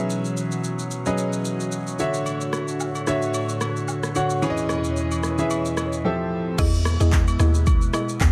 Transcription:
Already playing: B2 E3 F#3 C#4 F#4 G#4 B4 C#5 E5
0.10 shaker
0.25 shaker
0.37 shaker
0.52 shaker
0.64 shaker
0.79 shaker
0.91 shaker
1.06 F#3 C#4 G#4 B4 D#5, shaker
1.18 shaker
1.33 shaker
1.45 shaker
1.60 shaker
1.72 shaker
1.87 shaker
1.99 A2 D3 D4 F#4 C#5 E5, shaker
2.14 shaker
2.26 high agogo, shaker
2.41 shaker
2.53 cross-stick, high agogo, shaker
2.68 shaker
2.80 low woodblock, shaker
2.95 high agogo, shaker
3.07 D3 D4 F#4 C#5 E5, cross-stick, shaker
3.22 shaker
3.34 high agogo, shaker
3.49 shaker
3.61 cross-stick, high agogo, shaker
3.76 shaker
3.88 low woodblock, shaker
4.03 cross-stick, shaker
4.15 D3 D4 F#4 C#5 F#5, high agogo, shaker
4.30 shaker
4.42 E2 B2 E3 C#4 E4 G#4 B4 C#5, high agogo, shaker
4.50 D#5
4.57 shaker
4.69 cross-stick, high agogo, shaker
4.84 shaker
4.97 shaker
5.11 high agogo, shaker
5.23 cross-stick, shaker
5.38 E3 C#4 G#4 B4 E5, shaker
5.50 high agogo, shaker
5.65 shaker
5.77 cross-stick, high agogo, shaker
5.93 shaker
6.04 A2 F3 C4 E4 G4 A4 E5
6.58 E2 B2 G#3 B3 E4 G#4 D#5, kick, crash, high agogo, shaker
6.74 shaker
6.85 cross-stick, high agogo, shaker
7.00 E2 E4 G#4 D#5, shaker
7.12 kick, clap, shaker
7.28 high agogo, shaker
7.39 D#2 E4 G#4 D#5, cross-stick, shaker
7.55 shaker
7.67 kick, high agogo, shaker
7.82 shaker
7.93 E4 G#4 D#5, cross-stick, high agogo, shaker
8.09 shaker
8.21 E2, kick, clap, low woodblock, shaker

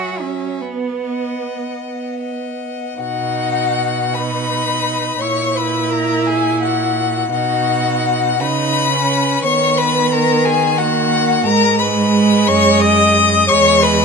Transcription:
Already playing: F#3 F#4 E5 G#5
0.21 C#4
0.61 B3
1.02 D#5 F#5
1.81 B3
2.21 D#5 F#5
2.98 B2 D#4 F#4 F#5
4.14 D#4 B4 B5
5.20 A#2 E4 C#5 C#6
5.56 B4 B5
5.90 A#4 A#5
6.26 G#4 G#5
6.62 F#4 F#5
7.31 B2 D#4 F#4 F#5
8.40 C#3 D#4 B4 B5
8.92 C#4
9.43 D#3 B3 C#5 C#6
9.78 B4 B5
10.12 A#4 A#5
10.45 G#4 G#5
10.78 A#3 F#4 F#5
11.45 G#2 G#3 A#4 A#5
11.79 B4 B5
12.47 F#2 C#5 C#6
12.80 D#5 D#6
13.48 E2 G#3 C#5 C#6
13.82 B4 B5

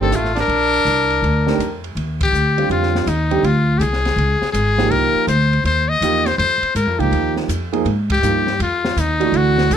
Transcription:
Already playing: G1
0.00 D#3 A3 C4 D4 G4 A4
0.11 A1 A3, hi-hat pedal, ride
0.15 F4
0.25 snare
0.35 D4, snare, ride
0.40 A#4
0.48 A#1, ride
0.74 ride
0.85 C2, hi-hat pedal, ride
1.10 ride
1.22 D2, ride
1.46 D#3 A3 D4 G4, snare
1.58 F2, hi-hat pedal, ride
1.84 ride
1.95 D#2, ride
2.21 G4, kick, ride
2.32 D2, hi-hat pedal
2.58 D3 G3 C4 F4, ride
2.69 F2 F4, ride
2.83 snare
2.95 snare
3.06 D#2 D#4, hi-hat pedal, ride
3.31 D3 G3 C4 G4, ride
3.43 D2 F4, ride
3.78 C2 G4 G#4, hi-hat pedal, ride
3.93 snare
4.05 snare, ride
4.16 C#2, ride
4.42 snare
4.52 G#1 G#4, hi-hat pedal, ride
4.78 F3 A#3 D#4 G4, snare
4.91 C2 A#4, ride
5.15 muted upright bass stroke
5.27 D2 C5, hi-hat pedal, ride
5.53 ride
5.64 D#2 C5, ride
5.89 D#5
6.01 E2 F3 A#3 D#4 G4, hi-hat pedal, ride
6.26 C5, snare, ride
6.38 F2 C5, ride
6.62 muted upright bass stroke, ride
6.75 G#2 A#4, hi-hat pedal, ride
6.87 F2
6.99 C#2 F3 A#3 D#4 G4, kick, ride
7.11 D#2, ride
7.37 snare
7.48 F2, hi-hat pedal, ride
7.72 F3 A#3 D#4 G#4, ride
7.85 G#2, ride
8.10 G4, kick, ride
8.22 G2 F3 A#3 D#4 G4, hi-hat pedal
8.47 snare
8.59 F2 F4, ride
8.85 snare
8.96 D#2 D#4, hi-hat pedal, ride
9.20 E3 A3 D4 F#4, ride
9.32 D2, ride
9.37 F#4
9.58 snare
9.70 C2, hi-hat pedal, ride

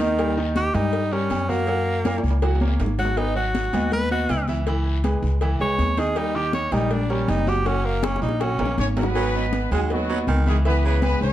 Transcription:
Already playing: D#2
0.00 D#3 D#4 D#5, cowbell, low agogo, short guiro
0.18 G3 G4 A#4, cowbell, high conga, low agogo, long guiro
0.37 D#3 D#4 D#5, high conga
0.56 G4, cowbell, high conga, low agogo, short guiro
0.74 G2 G3 D#4 G4 A#4, cowbell, high conga, low conga, low agogo, short guiro
0.93 cowbell, high conga, long guiro
1.12 G3 C#4 G4 A#4, high conga, low agogo
1.30 F#2, cowbell, high conga, low agogo, short guiro
1.49 F#3 A#3 F#4 F#5, high conga, short guiro
1.67 F#3 F#4 F#5, cowbell, high conga, low agogo, long guiro
1.86 high conga
2.05 A#3 A#4 C#5, cowbell, high conga, high timbale, low agogo, short guiro
2.18 high timbale
2.23 C#2, high conga, short guiro
2.31 high timbale
2.42 F#3 F#4 F#5, cowbell, high conga, high timbale, low agogo, long guiro
2.55 low timbale
2.61 A#3 A#4 C#5, high conga, low agogo
2.67 low timbale
2.79 G#1, cowbell, low timbale, short guiro
2.86 low conga
2.99 F#3 F#4 F#5, cowbell, low conga, low agogo, short guiro
3.05 low timbale
3.17 B3 D#4 B4 D#5, cowbell, low agogo, long guiro
3.35 F#3 F#4 F#5, high conga
3.55 cowbell, high conga, low agogo, short guiro
3.73 D#2 B3 B4 D#5, cowbell, high conga, low conga, low agogo, short guiro
3.92 B4, cowbell, high conga, low conga, long guiro
4.11 B3 F#4 B4 D#5, high conga, low agogo
4.29 C#2, cowbell, high conga, low agogo, short guiro
4.48 E3 E4 E5, high conga, short guiro
4.66 E3 E4 E5, cowbell, high conga, low agogo, long guiro
4.86 high conga
5.04 G#3 G#4 B4, cowbell, high conga, low agogo, short guiro
5.22 C#2, high conga, short guiro
5.41 E3 E4 E5, cowbell, high conga, low agogo, long guiro
5.60 C#2 G#3 G#4 B4 C#5, high conga, low agogo
5.78 D#2, cowbell, high conga, short guiro
5.97 D#3 D#4 G#4 D#5, cowbell, high conga, low agogo, short guiro
6.16 G3 D#4 G4 A#4, cowbell, high conga, low agogo, long guiro
6.35 D#3 D#4 G4 D#5, high conga
6.53 C#5, cowbell, high conga, low agogo, short guiro
6.72 A#1 G3 D#4 G4 A#4, cowbell, high conga, low conga, low agogo, short guiro
6.91 D4, cowbell, high conga, low conga, long guiro
7.09 G3 C#4 G4 A#4, high conga, low agogo
7.28 F#1 D#4, cowbell, high conga, low agogo, short guiro
7.47 F#3 F#4 G4 F#5, high conga, short guiro
7.66 F#3 C#4 F#4 F#5, cowbell, low agogo, long guiro
7.84 A#3, high conga
8.03 A#3 C#4 A#4 C#5, cowbell, high bongo, high conga, low agogo, short guiro
8.16 high bongo
8.22 A#1 D#4, high conga, high timbale, short guiro
8.29 high bongo
8.40 F#3 C#4 F#4 F#5, cowbell, high bongo, high conga, low agogo, long guiro
8.59 A#1 A#3 A#4 C#5, high conga, low timbale, low agogo
8.66 low bongo
8.78 G#1 C#4 C#5, cowbell, high conga, short guiro
8.97 F#3 B3 F#4 B4 F#5, cowbell, high conga, low timbale, low agogo, short guiro
9.03 low bongo
9.10 low timbale
9.15 F#3, cowbell, high conga, low agogo, long guiro
9.34 B3 B4 D#5, high conga
9.53 cowbell, high conga, low agogo, short guiro
9.71 D#2 F#3 G#3 F#4 G#4 F#5, cowbell, high conga, low conga, low agogo, short guiro
9.90 F#3 B3 F#4 B4 D#5, cowbell, high conga, long guiro
10.09 F#3 B3 B4 D#5, high conga, low agogo
10.27 C#2 D#3, cowbell, high conga, low timbale, low agogo, short guiro
10.46 E3 G#3 E4 G#4 E5, high conga, short guiro
10.65 E3 B3 E4 B4 E5, cowbell, high conga, low agogo, long guiro
10.84 C#3 B3 B4, high conga
11.02 G#3 B3 G#4 B4, cowbell, high conga, low agogo, short guiro
11.21 C#2 C#4 C#5, high conga, short guiro

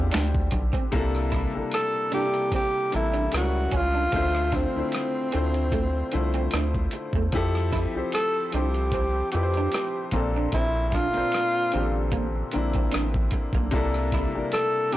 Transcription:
Already playing: E2 D3 C4 D4 E4 F4 G4
0.11 D2 D4, finger snap, snare, closed hi-hat
0.35 kick
0.51 B1, muted clean electric guitar stroke, kick, closed hi-hat
0.73 C4, kick, closed hi-hat
0.92 C2 C3 G3 A#3 D4 E4, kick, closed hi-hat
0.96 A4
1.15 cross-stick
1.32 E4, kick, cross-stick, closed hi-hat
1.54 A1 C3 G3 A#3 D4 E4
1.58 A4
1.72 A4, cross-stick, closed hi-hat
2.11 C3 G3 A#3 D4 E4 G4, closed hi-hat
2.16 A4
2.34 closed hi-hat
2.52 C4 G4, kick, closed hi-hat
2.92 A1 C3 G3 A#3 D4 E4 A4, muted clean electric guitar stroke, closed hi-hat
3.13 D4, closed hi-hat
3.32 C#2 C#3 G3 E4 A#4, muted clean electric guitar stroke, cross-stick, closed hi-hat
3.36 F#4 C#5
3.71 C#2 C#4, kick, closed hi-hat
3.77 F4
3.94 D4
4.12 D2 D3 A3 C4 F4 C5 E5, kick, closed hi-hat
4.35 cross-stick
4.52 C4 D4, kick, cross-stick, closed hi-hat
4.74 D2 D3 A3 E4 F4
4.79 C5
4.92 cross-stick, closed hi-hat
5.32 D2 D3 A3 C4 E4 F4, closed hi-hat
5.37 C5
5.54 closed hi-hat
5.72 A3, kick, closed hi-hat
6.12 C2 D3 A3 E4 F4 C5, muted clean electric guitar stroke, closed hi-hat
6.34 C4, closed hi-hat
6.51 D2 D4, cross-stick, closed hi-hat
6.75 kick
6.91 muted clean electric guitar stroke, closed hi-hat
7.13 E2 A3, kick
7.32 F2 F3 C4 E4 G4, kick, closed hi-hat
7.37 A4
7.55 cross-stick
7.73 E4, kick, cross-stick, closed hi-hat
7.94 C2 F3 C4 E4 G4 C5
8.12 A4, cross-stick, closed hi-hat
8.47 A4
8.52 C2 F3 C4 D4 E4 G4, closed hi-hat
8.56 C5
8.74 closed hi-hat
8.92 C4, kick, closed hi-hat
9.32 F2 F3 C4 E4 G4, muted clean electric guitar stroke, closed hi-hat
9.36 B4
9.43 C5
9.54 D4, closed hi-hat
9.72 muted clean electric guitar stroke, cross-stick, closed hi-hat
10.11 A#1 A#2 A#3 C4 D4, kick, closed hi-hat
10.16 A4
10.36 D4
10.52 A#1 C4 E4, kick, closed hi-hat
10.89 E4, kick, closed hi-hat
10.94 D4 F4, cross-stick
11.13 A#2 A#3 C4 D4, closed hi-hat
11.17 A1 C5
11.32 cross-stick, closed hi-hat
11.72 A1 D3 A#3 C4 D4, closed hi-hat
11.77 G4
11.83 A4
12.12 A#3, kick, closed hi-hat
12.52 D3 A#3 C4, muted clean electric guitar stroke, closed hi-hat
12.56 A#1 D4 E4
12.73 C4, kick, closed hi-hat
12.92 A1 D4, cross-stick, closed hi-hat
13.14 kick
13.31 muted clean electric guitar stroke, kick, closed hi-hat
13.53 B1 A#3, kick, closed hi-hat
13.71 C2 C3 G3 A#3 D4 E4, kick, closed hi-hat
13.76 A4
13.94 cross-stick
14.12 E4, kick, cross-stick, closed hi-hat
14.34 A1 C3 G3 A#3 D4 E4
14.38 A#4
14.52 A4, cross-stick, closed hi-hat
14.92 C3 G3 A#3 D4 G4, closed hi-hat

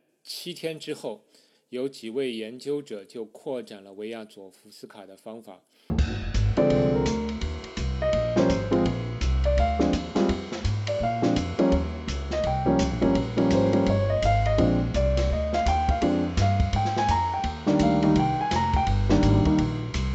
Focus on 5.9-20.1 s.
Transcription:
5.98 A#1, kick, crash
6.10 G#1
6.22 F1
6.34 G#1, kick, hi-hat pedal, ride
6.56 D3 F3 G#3 C4 D5, muted upright bass stroke, ride
6.70 C2, kick, ride
6.94 A#4
7.06 D2, kick, hi-hat pedal, ride
7.29 ride
7.41 D#2, kick, ride
7.63 muted upright bass stroke, ride
7.77 C2, kick, hi-hat pedal, ride
8.02 D#5
8.13 A#1, kick, ride
8.36 F3 G3 A#3 C#4 C5, snare
8.49 G#1, kick, hi-hat pedal, ride
8.71 F3 G#3 C4 F4, ride
8.85 A#1, kick, ride
9.21 C2, kick, hi-hat pedal, ride
9.44 D5, ride
9.57 D2 F5, kick, ride
9.79 F3 G#3 C4 D4, snare
9.93 D#2, kick, hi-hat pedal, ride
10.15 G3 G#3 C4 F4, muted upright bass stroke, snare, ride
10.29 F2, kick, ride
10.52 snare
10.64 G#2, kick, hi-hat pedal, ride
10.87 D5, ride
11.00 A#2 F5, kick
11.22 F3 G#3 C4 D4, snare
11.36 F2, kick, hi-hat pedal, ride
11.58 F3 G3 A#3 C#4, muted upright bass stroke, ride
11.72 D#2, kick, ride
12.07 C#2, kick, hi-hat pedal, ride
12.31 D#5, snare
12.44 C2 G5, kick, ride
12.65 F3 G3 A#3 C#4
12.79 C#2, kick, hi-hat pedal, ride
12.91 A#1
13.01 G1 F3 G3 A#3 C#4, ride
13.15 A#1, kick, ride
13.37 F3 G3 A#3 C#4, ride
13.50 G#1 C5, kick, hi-hat pedal, ride
13.72 F3 G3 A#3 C#4, ride
13.86 G1 C#5, kick, ride
14.10 D#5
14.22 G#1 F5, kick, hi-hat pedal, ride
14.45 D#5, ride
14.58 A#1 F3 G#3 C4 D4, kick, ride
14.94 C2 D5, kick, hi-hat pedal, ride
15.17 snare, ride
15.30 D2 D#5, kick
15.53 F5, snare
15.66 D#2 G5, kick, hi-hat pedal, ride
15.89 F5, kick, ride
16.01 F2 F3 G#3 C4 D4, kick, ride
16.37 G2, kick, snare, hi-hat pedal, ride
16.42 F5
16.60 kick, ride
16.73 G#2 G5, kick, ride
16.85 snare
16.97 G#5, snare
17.08 F2 A#5, kick, hi-hat pedal, ride
17.34 G5
17.44 D#2, kick, ride
17.66 D#3 G3 A#3 D4, snare
17.79 D2 F5, kick, hi-hat pedal, ride
18.02 D#3 G3 A#3 D#4, ride
18.16 C2 G5, kick, ride
18.38 G#5, muted upright bass stroke
18.51 F1, kick, snare, hi-hat pedal, ride
18.56 A#5
18.73 G5, kick, ride
18.87 G1, kick, ride
19.09 D#3 G3 A#3 D4, snare
19.23 G#1, kick, hi-hat pedal, ride
19.45 D#3 G3 A#3 D#4, muted upright bass stroke, kick, ride
19.58 A#1, kick, ride
19.94 C2, kick, hi-hat pedal, ride

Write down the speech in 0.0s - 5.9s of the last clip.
七天之后，有几位研究者就扩展了维亚佐夫斯卡的方法。